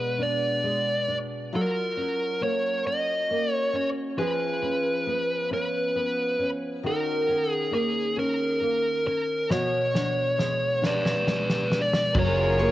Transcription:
Already playing: nylon-string guitar B2 G#3 D4 G#4, lead electric guitar B4
0.18 nylon-string guitar D4
0.23 lead electric guitar D5
0.63 nylon-string guitar G#3
1.08 nylon-string guitar D4
1.53 nylon-string guitar F#3 F4, lead electric guitar A#4
1.97 nylon-string guitar C#4
2.41 nylon-string guitar A#3, lead electric guitar C#5
2.85 nylon-string guitar C#4, lead electric guitar D#5
3.30 nylon-string guitar A#3
3.52 lead electric guitar C#5
3.73 nylon-string guitar C#4, lead electric guitar C#5
4.18 nylon-string guitar F3 G#4, lead electric guitar B4
4.62 nylon-string guitar C#4
5.07 nylon-string guitar B3
5.50 nylon-string guitar C#4, lead electric guitar B4
5.95 nylon-string guitar B3
6.39 nylon-string guitar C#4
6.83 nylon-string guitar D#3 F#4, lead electric guitar A#4
7.28 nylon-string guitar C#4
7.51 lead electric guitar G#4
7.71 nylon-string guitar A#3, lead electric guitar G#4
8.17 nylon-string guitar C#4, lead electric guitar A#4
8.61 nylon-string guitar A#3
9.05 nylon-string guitar C#4, lead electric guitar A#4
9.49 nylon-string guitar B2 F#4, lead electric guitar C#5, snare
9.94 nylon-string guitar D4, snare
10.38 nylon-string guitar G#3, snare
10.82 nylon-string guitar D4, snare
10.86 lead electric guitar B4 D5
11.06 snare
11.26 nylon-string guitar G#3, snare
11.50 snare
11.70 nylon-string guitar D4, snare
11.93 snare
12.14 upright bass F#1, nylon-string guitar F#3, string section F#3 C#4 F4 G#4 A#4, kick, crash
12.19 lead electric guitar C#5
12.59 nylon-string guitar A#3, ride

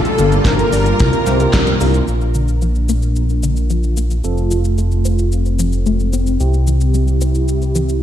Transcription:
Already playing: analog synth pad G3 A#3 D4 F4, fm electric piano A#3 F4 G4, string machine A4, analog synth lead A4
0.05 closed hi-hat, shaker
0.18 detuned saw bass G1, synth arpeggio sound D3, fm electric piano A#3 F4 G4, closed hi-hat, shaker
0.32 closed hi-hat, shaker
0.45 detuned saw bass G1, synth arpeggio sound F3, analog synth lead A#4, string machine A#4, kick, snare, clap, closed hi-hat, shaker
0.59 fm electric piano A#3 F4 A4, closed hi-hat, shaker
0.73 detuned saw bass G1, synth arpeggio sound G3, open hi-hat, shaker
0.86 closed hi-hat, shaker
0.99 detuned saw bass C2, analog synth pad C3 A#3, fm electric piano C4 F4 A#4, kick, closed hi-hat, shaker
1.13 closed hi-hat, shaker
1.27 detuned saw bass C2, synth arpeggio sound F3, snare, closed hi-hat, shaker
1.40 fm electric piano C4 F4 A#4, closed hi-hat, shaker
1.54 detuned saw bass C2, synth arpeggio sound G3, kick, snare, clap, closed hi-hat, shaker
1.67 closed hi-hat, shaker
1.81 detuned saw bass C2, synth arpeggio sound A#3, fm electric piano D4 F4 A#4, open hi-hat, shaker
1.94 closed hi-hat, shaker
2.08 detuned saw bass A#1, analog synth pad A#3 D4 F4, fm electric piano D4 F4 A#4, shaker
2.21 shaker
2.35 synth arpeggio sound D3, shaker
2.48 shaker
2.62 synth arpeggio sound F3, shaker
2.75 shaker
2.89 synth arpeggio sound A#3, shaker
3.02 shaker
3.16 shaker
3.29 shaker
3.43 synth arpeggio sound D3, shaker
3.56 shaker
3.70 synth arpeggio sound F3, shaker
3.83 shaker
3.97 synth arpeggio sound A#3, shaker
4.10 shaker
4.24 detuned saw bass F1, analog synth pad A3 C4, fm electric piano C4 F4 A4, shaker
4.38 shaker
4.51 synth arpeggio sound F3, shaker
4.65 shaker
4.78 synth arpeggio sound A3, shaker
4.92 shaker
5.05 synth arpeggio sound C4, shaker
5.19 shaker
5.32 shaker
5.46 shaker
5.59 synth arpeggio sound F3, shaker
5.73 shaker
5.86 synth arpeggio sound A3, shaker
6.00 shaker
6.13 synth arpeggio sound C4, shaker
6.27 shaker
6.40 detuned saw bass C2, analog synth pad C3 E4 G4, fm electric piano C4 E4 G4, shaker
6.54 shaker
6.67 synth arpeggio sound E3, shaker
6.81 shaker
6.94 synth arpeggio sound G3, shaker
7.08 shaker
7.21 synth arpeggio sound C4, shaker
7.35 shaker
7.48 shaker
7.62 shaker
7.75 synth arpeggio sound E3, shaker
7.89 shaker

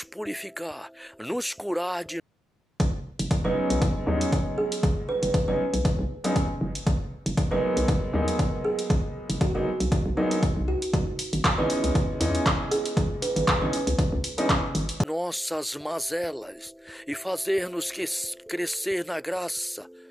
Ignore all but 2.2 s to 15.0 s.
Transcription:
2.80 fm bass B1, kick, closed hi-hat
3.19 fm bass F#1, closed hi-hat
3.31 kick, closed hi-hat
3.44 fm bass F#1, felt piano F#3 G#3 B3 C#4 D#4, kalimba B4
3.70 fm bass B1, closed hi-hat
3.82 fm bass F#1, kick, closed hi-hat
4.06 fm bass D#2, felt piano F#3 G#3 B3 C#4 D#4
4.21 closed hi-hat
4.32 kick, closed hi-hat
4.58 kalimba G#4
4.72 closed hi-hat
4.83 fm bass B1, kick, closed hi-hat
5.09 kalimba B4
5.22 fm bass F#1, kalimba B4, closed hi-hat
5.34 kick, closed hi-hat
5.48 fm bass F#1, felt piano F#3 G#3 B3 C#4 D#4, kalimba B4
5.74 fm bass B1, closed hi-hat
5.85 kick, closed hi-hat
5.99 fm bass B1
6.24 felt piano F#3 G#3 B3 C#4 D#4, closed hi-hat
6.36 kick, closed hi-hat
6.61 fm bass F#1
6.75 closed hi-hat
6.87 fm bass B1, kick, closed hi-hat
7.26 fm bass F#1, closed hi-hat
7.37 kick, closed hi-hat
7.51 fm bass F#1, felt piano F#3 G#3 A#3 B3 D#4, kalimba B4
7.77 fm bass B1, closed hi-hat
7.88 fm bass F#1, kick, closed hi-hat
8.13 fm bass D#2, felt piano F#3 G#3 A#3 B3 D#4
8.28 closed hi-hat
8.39 kick, closed hi-hat
8.65 kalimba G#4
8.79 closed hi-hat
8.90 fm bass B1, kick, closed hi-hat
9.30 fm bass F#1, closed hi-hat
9.41 kalimba F#4, kick, closed hi-hat
9.54 fm bass F#1, felt piano F#3 G#3 A#3 B3 D#4, kalimba F#4
9.80 fm bass B1, closed hi-hat
9.92 kick, closed hi-hat
10.06 fm bass B1
10.17 felt piano F#3 G#3 A#3 B3 D#4, kalimba D#4
10.31 kalimba D#4, closed hi-hat
10.43 kick, closed hi-hat
10.57 fm bass B1
10.68 fm bass C#2, kalimba F#4
10.82 closed hi-hat
10.93 fm bass C#2, kick, closed hi-hat
11.19 open hi-hat
11.33 fm bass G#1, closed hi-hat
11.44 kick, clap, closed hi-hat
11.58 fm bass G#1, felt piano E3 G#3 B3 C#4 D#4, kalimba B4
11.70 open hi-hat
11.84 fm bass C#2, closed hi-hat
11.95 fm bass G#1, kick, closed hi-hat
12.20 fm bass E2, felt piano E3 G#3 B3 C#4 D#4, open hi-hat
12.35 closed hi-hat
12.46 kick, clap, closed hi-hat
12.71 kalimba G#4, open hi-hat
12.85 closed hi-hat
12.97 fm bass C#2, kick, closed hi-hat
13.22 kalimba B4, open hi-hat
13.36 fm bass G#1, kalimba B4, closed hi-hat
13.48 kick, clap, closed hi-hat
13.61 fm bass G#1, felt piano E3 G#3 B3 C#4 D#4, kalimba B4
13.73 open hi-hat
13.87 fm bass C#2, closed hi-hat
13.99 kick, closed hi-hat
14.12 fm bass C#2
14.24 open hi-hat
14.38 felt piano E3 G#3 B3 C#4 D#4, closed hi-hat
14.49 kick, clap, closed hi-hat
14.75 fm bass G#1, open hi-hat
14.89 closed hi-hat
15.00 fm bass C#2, kick, closed hi-hat

